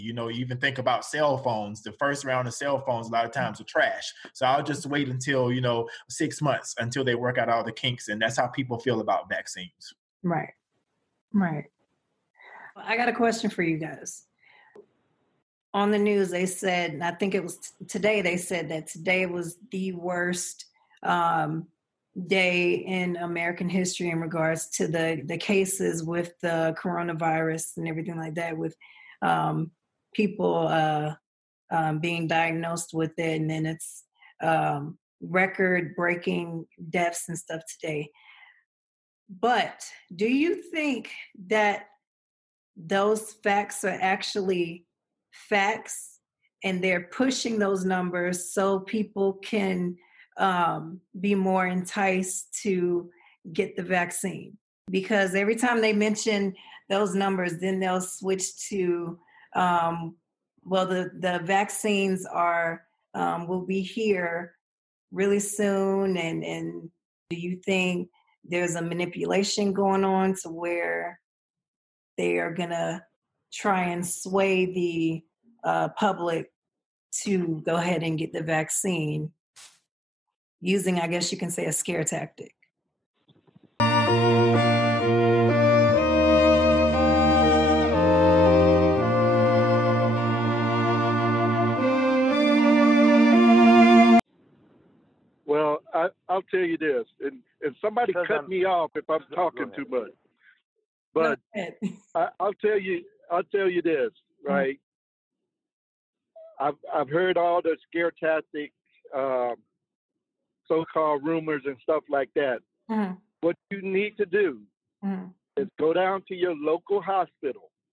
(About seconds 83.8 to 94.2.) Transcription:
Already playing: A#2 D4 D5 A#5
84.07 A#2 F4 A#4
84.54 D4 D5 F5
85.02 A#2 F4 A#4
85.49 D4 D5
85.96 D#2 D#4 C5 D#5
86.93 D#4 C5 G5
87.42 A#4
87.93 F2 D#4 A4 C5
88.45 G4
89.01 A#2 D4 F4 C5
90.15 D4 F4 A#4
91.79 C4 C5
92.32 A#3 D4 D5 D6
92.58 A#5
92.82 D6
93.07 A#5
93.32 F4 F5 D6
93.57 A#5
93.83 D6
94.08 A#5

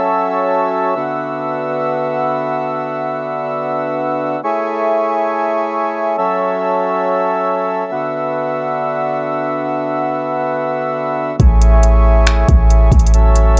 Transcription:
Already playing: F#3 C#4 A4 E5
0.96 D3 B3 F#4
4.44 A3 E4 G#4 C#5
6.18 F#3 C#4 A4 E5
7.92 D3 B3 F#4
11.40 A1 A3 E4 G#4 C#5, kick, closed hi-hat
11.62 closed hi-hat
11.83 closed hi-hat
12.27 finger snap, closed hi-hat
12.49 A1, kick, closed hi-hat
12.70 closed hi-hat
12.92 A1, kick, closed hi-hat
12.99 closed hi-hat
13.06 closed hi-hat
13.14 F#3 C#4 A4 E5, closed hi-hat
13.36 closed hi-hat

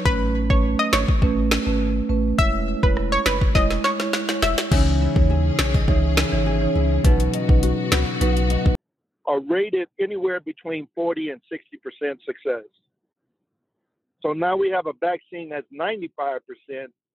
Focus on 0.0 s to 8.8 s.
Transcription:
0.05 A1 A3 C#4 B4, kick
0.50 A3 C#4 B4 C#5, kick
0.79 D#5
0.93 G#1 C#5, snare
1.08 kick
1.22 A1 A3 C#4 B4, kick
1.51 snare
1.66 G#1 A3 C#4 B4
2.09 A1 A3 C#4 B4
2.38 E1 G#3 E4 C#5 E5, kick
2.83 E1 G#3 E4 B4 C#5, kick
2.97 cross-stick
3.12 C#5
3.26 F#1 B4, snare
3.41 kick
3.55 E1 G#3 E4 C#5 D#5, kick, snare
3.71 snare
3.84 C#5, snare
3.99 G#3 E4 C#5, snare
4.13 snare
4.29 G#3 E4 C#5, snare
4.42 E1 E5, snare
4.58 snare
4.71 C#2 C#3 E3 C#4 D#4 G#4 C#5, kick, crash
5.01 E4
5.16 D#2 E3 D#4 C#5, kick
5.30 G#4
5.59 B1 C#5, snare
5.74 D#5, kick
5.88 C#2 E3 D#4 G#4 C#5, kick
6.17 E4, snare
6.32 G#1 E3 D#4 C#5
6.46 G#4
6.61 E3 D#4 C#5
6.75 C#2 E4
7.04 B1 B2 F#3 B3 D#4 F#4 B4, kick, closed hi-hat
7.20 closed hi-hat
7.34 D#4, closed hi-hat
7.49 B1 F#3 D#4 B4, kick
7.63 F#4, closed hi-hat
7.92 C#2 B4, snare, closed hi-hat
8.21 B1 F#3 D#4 F#4 B4, closed hi-hat
8.37 closed hi-hat
8.50 D#4, closed hi-hat
8.65 A1 F#3 D#4 B4, kick

